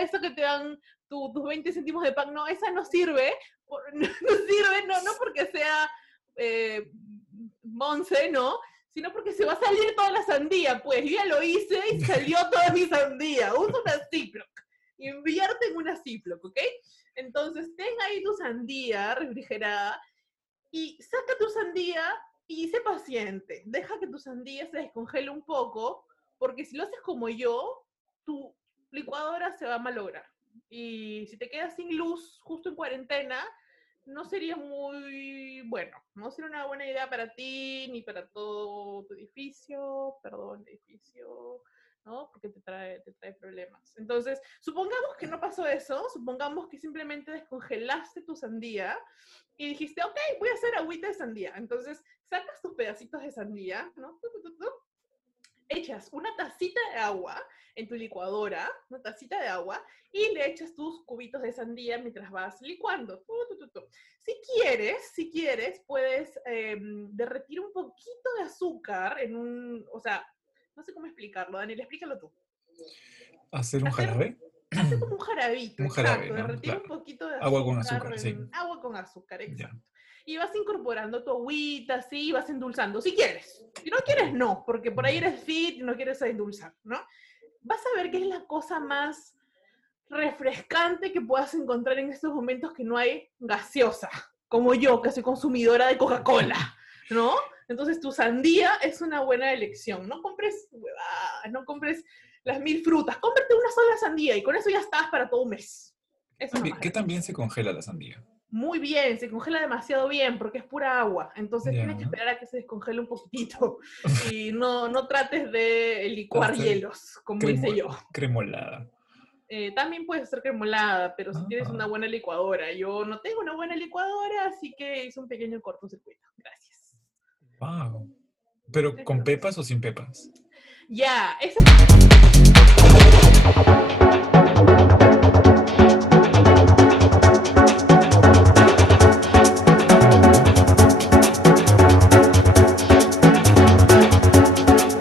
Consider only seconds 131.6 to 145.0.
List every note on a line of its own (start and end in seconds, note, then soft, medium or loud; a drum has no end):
131.67 131.73 F#2 medium
131.67 kick loud
131.67 clap loud
131.67 closed hi-hat medium
131.67 shaker soft
131.79 131.85 F#2 medium
131.79 closed hi-hat medium
131.89 132.05 F#1 loud
131.89 131.96 F#2 loud
131.89 closed hi-hat medium
131.89 mid tom medium
131.89 open hi-hat loud
131.89 shaker medium
132.01 closed hi-hat medium
132.01 shaker soft
132.11 kick loud
132.11 snare loud
132.11 clap loud
132.11 closed hi-hat medium
132.11 open hi-hat medium
132.11 shaker soft
132.23 132.27 E2 medium
132.23 snare medium
132.23 mid tom medium
132.23 open hi-hat medium
132.34 132.49 F#1 medium
132.34 closed hi-hat medium
132.34 open hi-hat loud
132.34 shaker medium
132.45 closed hi-hat medium
132.45 shaker soft
132.56 132.62 E3 loud
132.56 kick loud
132.56 clap loud
132.56 closed hi-hat medium
132.56 mid tom medium
132.56 shaker soft
132.67 snare soft
132.67 closed hi-hat medium
132.77 132.94 F#1 medium
132.77 132.88 G#2 medium
132.77 snare medium
132.77 closed hi-hat medium
132.77 open hi-hat loud
132.77 shaker medium
132.84 snare medium
132.84 closed hi-hat medium
132.89 132.99 F#2 medium
132.89 snare medium
132.89 closed hi-hat medium
132.89 mid tom medium
132.89 shaker soft
132.95 snare medium
132.95 closed hi-hat medium
133.00 133.10 F#2 medium
133.00 kick loud
133.00 snare medium
133.00 clap loud
133.00 closed hi-hat medium
133.00 shaker soft
133.06 snare medium
133.06 closed hi-hat medium
133.11 133.18 F#2 loud
133.11 snare medium
133.11 closed hi-hat medium
133.17 snare medium
133.17 closed hi-hat medium
133.23 133.38 F#1 medium
133.23 133.29 G#2 medium
133.23 closed hi-hat medium
133.23 mid tom medium
133.23 open hi-hat loud
133.23 shaker medium
133.34 snare medium
133.34 closed hi-hat medium
133.34 shaker soft
133.45 133.51 F#2 medium
133.45 closed hi-hat medium
133.45 crash medium
133.45 shaker soft
133.56 133.62 F#2 medium
133.56 shaker soft
133.67 133.73 F#2 loud
133.67 133.79 A3 medium
133.67 133.79 C#4 medium
133.67 133.79 F#4 medium
133.67 closed hi-hat medium
133.67 shaker medium
133.79 shaker soft
133.89 closed hi-hat medium
133.89 shaker soft
134.01 134.04 E2 medium
134.01 134.12 A3 medium
134.01 134.12 C#4 medium
134.01 134.12 F#4 medium
134.01 shaker soft
134.11 snare soft
134.11 closed hi-hat medium
134.11 shaker medium
134.23 shaker soft
134.34 134.40 E3 loud
134.34 134.46 A3 medium
134.34 134.46 C#4 medium
134.34 134.46 F#4 medium
134.34 closed hi-hat medium
134.34 shaker soft
134.45 snare soft
134.45 shaker soft
134.56 134.66 G#2 medium
134.56 closed hi-hat medium
134.56 shaker medium
134.67 134.76 F#2 medium
134.67 134.79 A3 medium
134.67 134.79 C#4 medium
134.67 134.79 F#4 medium
134.67 shaker soft
134.78 134.88 F#2 medium
134.78 closed hi-hat medium
134.78 shaker soft
134.90 134.96 F#2 loud
134.90 shaker soft
135.00 135.07 G#2 medium
135.00 135.13 A3 medium
135.00 135.13 C#4 medium
135.00 135.13 F#4 loud
135.00 closed hi-hat medium
135.00 shaker medium
135.12 shaker soft
135.22 135.29 F#2 medium
135.22 closed hi-hat medium
135.22 shaker soft
135.34 135.40 F#2 medium
135.34 shaker soft
135.44 135.51 F#2 loud
135.44 135.57 A3 medium
135.44 135.57 C#4 medium
135.44 135.57 F#4 medium
135.44 closed hi-hat medium
135.44 shaker medium
135.56 shaker soft
135.67 open hi-hat medium
135.67 shaker soft
135.79 135.82 E2 medium
135.79 135.90 A3 medium
135.79 135.90 C#4 medium
135.79 135.90 F#4 medium
135.79 snare medium
135.79 shaker soft
135.89 closed hi-hat medium
135.89 shaker medium
136.01 shaker soft
136.11 136.18 E3 loud
136.11 136.24 A3 medium
136.11 136.24 C#4 medium
136.11 136.24 F#4 medium
136.11 closed hi-hat medium
136.11 shaker soft
136.23 snare soft
136.23 shaker soft
136.33 136.43 G#2 medium
136.33 snare medium
136.33 closed hi-hat medium
136.33 shaker medium
136.45 136.54 F#2 medium
136.45 136.57 A3 medium
136.45 136.57 C#4 medium
136.45 136.57 F#4 medium
136.45 shaker soft
136.56 136.66 F#2 medium
136.56 closed hi-hat medium
136.56 shaker soft
136.68 136.73 F#2 loud
136.68 shaker soft
136.78 136.85 G#2 medium
136.78 136.90 A3 medium
136.78 136.90 C#4 medium
136.78 136.90 F#4 loud
136.78 closed hi-hat medium
136.78 shaker medium
136.90 snare medium
136.90 shaker soft
137.00 137.07 F#2 medium
137.00 closed hi-hat medium
137.00 shaker soft
137.12 137.18 F#2 medium
137.12 shaker soft
137.23 137.29 F#2 loud
137.23 137.35 A3 medium
137.23 137.35 C#4 medium
137.23 137.35 F#4 medium
137.23 closed hi-hat medium
137.23 shaker medium
137.34 shaker soft
137.45 closed hi-hat medium
137.45 shaker soft
137.56 137.60 E2 medium
137.56 137.68 A3 medium
137.56 137.68 C#4 medium
137.56 137.68 F#4 medium
137.56 shaker soft
137.67 snare soft
137.67 closed hi-hat medium
137.67 shaker medium
137.79 shaker soft
137.89 137.96 E3 loud
137.89 138.02 A3 medium
137.89 138.02 C#4 medium
137.89 138.02 F#4 medium
137.89 closed hi-hat medium
137.89 shaker soft
138.01 snare soft
138.01 shaker soft
138.11 138.21 G#2 medium
138.11 closed hi-hat medium
138.11 shaker medium
138.23 138.32 F#2 medium
138.23 138.35 A3 medium
138.23 138.35 C#4 medium
138.23 138.35 F#4 medium
138.23 shaker soft
138.34 138.43 F#2 medium
138.34 closed hi-hat medium
138.34 shaker soft
138.45 138.51 F#2 medium
138.45 shaker soft
138.56 138.62 G#2 medium
138.56 138.68 A3 medium
138.56 138.68 C#4 medium
138.56 138.68 F#4 loud
138.56 snare loud
138.56 closed hi-hat medium
138.56 shaker medium
138.67 snare loud
138.67 closed hi-hat medium
138.67 shaker soft
138.78 138.85 F#2 medium
138.78 snare medium
138.78 closed hi-hat medium
138.78 shaker soft
138.90 138.96 F#2 medium
138.90 snare loud
138.90 closed hi-hat medium
138.90 shaker soft
139.00 139.07 F#2 loud
139.00 139.13 A3 medium
139.00 139.13 C#4 medium
139.00 139.13 F#4 medium
139.00 closed hi-hat medium
139.00 shaker medium
139.12 shaker soft
139.22 open hi-hat medium
139.22 shaker soft
139.34 139.38 E2 medium
139.34 139.46 A3 medium
139.34 139.46 C#4 medium
139.34 139.46 F#4 medium
139.34 snare medium
139.34 shaker soft
139.45 closed hi-hat medium
139.45 shaker medium
139.56 shaker soft
139.67 139.73 E3 loud
139.67 139.79 A3 medium
139.67 139.79 C#4 medium
139.67 139.79 F#4 medium
139.67 closed hi-hat medium
139.67 shaker soft
139.79 snare soft
139.79 shaker soft
139.89 139.96 F#3 medium
139.89 139.99 A3 medium
139.89 139.99 C#4 medium
139.89 139.99 F#4 loud
139.89 snare medium
139.89 closed hi-hat medium
139.89 shaker medium
140.01 140.13 B2 loud
140.01 140.20 A3 medium
140.01 140.20 C#4 medium
140.01 140.20 F#4 medium
140.01 shaker soft
140.11 140.25 F#2 medium
140.11 closed hi-hat medium
140.11 shaker soft
140.23 140.35 E2 medium
140.23 140.35 A3 medium
140.23 140.35 C#4 medium
140.23 140.35 F#4 loud
140.23 shaker soft
140.33 140.43 C#3 medium
140.33 closed hi-hat medium
140.33 shaker medium
140.45 140.51 F#2 medium
140.45 snare medium
140.45 shaker soft
140.56 140.62 F#2 medium
140.56 closed hi-hat medium
140.56 shaker soft
140.68 140.73 F#2 medium
140.68 shaker soft
140.78 140.85 F#2 loud
140.78 140.90 A3 medium
140.78 140.90 C#4 medium
140.78 140.90 F#4 medium
140.78 closed hi-hat medium
140.78 shaker medium
140.90 shaker soft
141.00 closed hi-hat medium
141.00 shaker soft
141.12 141.16 E2 medium
141.12 141.23 A3 medium
141.12 141.23 C#4 medium
141.12 141.23 F#4 medium
141.12 shaker soft
141.22 snare medium
141.22 closed hi-hat medium
141.22 shaker medium
141.34 shaker soft
141.45 141.51 E3 loud
141.45 141.57 A3 medium
141.45 141.57 C#4 medium
141.45 141.57 F#4 medium
141.45 closed hi-hat medium
141.45 shaker soft
141.56 snare soft
141.56 shaker soft
141.67 141.77 G#2 medium
141.67 closed hi-hat medium
141.67 shaker medium
141.79 141.87 F#2 medium
141.79 141.90 A3 medium
141.79 141.90 C#4 medium
141.79 141.90 F#4 medium
141.79 shaker soft
141.89 141.99 F#2 medium
141.89 closed hi-hat medium
141.89 shaker soft
142.01 142.07 F#2 loud
142.01 shaker soft
142.11 142.18 G#2 medium
142.11 142.24 A3 loud
142.11 142.24 C#4 medium
142.11 142.24 F#4 loud
142.11 closed hi-hat medium
142.11 shaker medium
142.23 shaker soft
142.34 142.40 F#2 medium
142.34 closed hi-hat medium
142.34 shaker soft
142.45 142.51 F#2 medium
142.45 shaker soft
142.55 142.62 F#2 loud
142.55 142.68 A3 medium
142.55 142.68 C#4 medium
142.55 142.68 F#4 medium
142.55 closed hi-hat medium
142.55 shaker medium
142.67 shaker soft
142.78 open hi-hat medium
142.78 shaker soft
142.90 142.93 E2 medium
142.90 143.01 A3 medium
142.90 143.01 C#4 medium
142.90 143.01 F#4 medium
142.90 snare medium
142.90 shaker soft
143.00 closed hi-hat medium
143.00 shaker medium
143.12 shaker soft
143.23 143.29 E3 loud
143.23 143.35 A3 medium
143.23 143.35 C#4 medium
143.23 143.35 F#4 medium
143.23 closed hi-hat medium
143.23 shaker soft
143.34 snare soft
143.34 shaker soft
143.45 143.54 G#2 medium
143.45 snare soft
143.45 closed hi-hat medium
143.45 shaker medium
143.56 143.65 F#2 medium
143.56 143.68 A3 medium
143.56 143.68 C#4 medium
143.56 143.68 F#4 medium
143.56 shaker soft
143.67 143.77 F#2 medium
143.67 closed hi-hat medium
143.67 shaker soft
143.79 143.85 F#2 loud
143.79 shaker soft
143.89 143.96 G#2 medium
143.89 144.02 A3 loud
143.89 144.02 C#4 medium
143.89 144.02 F#4 loud
143.89 closed hi-hat medium
143.89 shaker medium
144.01 snare medium
144.01 shaker soft
144.12 144.18 F#2 medium
144.12 closed hi-hat medium
144.12 shaker soft
144.23 144.29 F#2 medium
144.23 shaker soft
144.33 144.40 F#2 loud
144.33 144.46 A3 medium
144.33 144.46 C#4 medium
144.33 144.46 F#4 medium
144.33 closed hi-hat medium
144.33 shaker medium
144.45 shaker soft
144.56 closed hi-hat medium
144.56 shaker soft
144.67 144.71 E2 medium
144.67 144.79 A3 medium
144.67 144.79 C#4 medium
144.67 144.79 F#4 medium
144.67 shaker soft
144.78 snare soft
144.78 closed hi-hat medium
144.78 shaker medium
144.90 shaker soft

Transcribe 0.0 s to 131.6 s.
esa que te dan tus 20 céntimos de pan, no, esa no sirve, no, sirve, no, no porque sea eh, Monse, ¿no? Sino porque se va a salir toda la sandía, pues ya lo hice y salió toda mi sandía. Usa una Ziploc. Invierte en una Ziploc, ¿ok? Entonces, ten ahí tu sandía refrigerada y saca tu sandía y sé paciente. Deja que tu sandía se descongele un poco, porque si lo haces como yo, tu licuadora se va a malograr. Y si te quedas sin luz justo en cuarentena, no sería muy bueno, no sería una buena idea para ti ni para todo tu edificio, perdón, edificio, ¿no? Porque te trae, te trae problemas. Entonces, supongamos que no pasó eso, supongamos que simplemente descongelaste tu sandía y dijiste, ok, voy a hacer agüita de sandía. Entonces, sacas tus pedacitos de sandía, ¿no? Echas una tacita de agua en tu licuadora, una tacita de agua, y le echas tus cubitos de sandía mientras vas licuando. Si quieres, si quieres, puedes em, derretir un poquito de azúcar en un, o sea, no sé cómo explicarlo, Daniel, explícalo tú. ¿Hacer un jarabe? Hacer como un jarabito, un jarabe, derretir un poquito de azúcar. Agua con azúcar, sí. Agua con azúcar, exacto y vas incorporando tu agüita, sí, vas endulzando, si quieres. Si no quieres, no, porque por ahí eres fit y no quieres endulzar, ¿no? Vas a ver que es la cosa más refrescante que puedas encontrar en estos momentos que no hay gaseosa, como yo, que soy consumidora de Coca-Cola, ¿no? Entonces tu sandía es una buena elección. No compres, no compres las mil frutas, cómprate una sola sandía y con eso ya estás para todo un mes. ¿Qué también se congela la sandía? Muy bien, se congela demasiado bien porque es pura agua. Entonces tienes que esperar a que se descongele un poquitito y no, no trates de licuar hielos, como hice yo. Cremolada. Eh, también puede ser cremolada, pero si tienes una buena licuadora. Yo no tengo una buena licuadora, así que hice un pequeño cortocircuito. Gracias. Wow. ¿Pero con pepas o sin pepas? Ya, esa